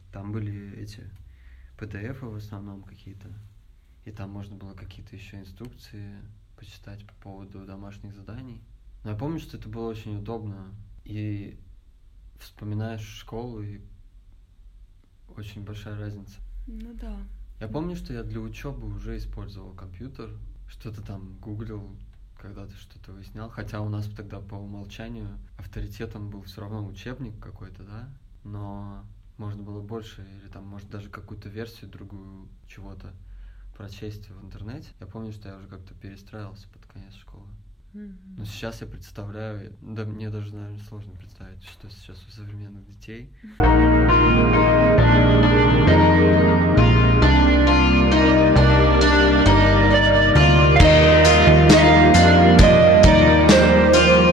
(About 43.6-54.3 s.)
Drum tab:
CC |--------|--------|x-------|
HH |--------|--------|-xxxxxxx|
TB |--------|--------|--x---x-|
SD |--------|--------|--o---o-|
BD |--------|--------|o---oo--|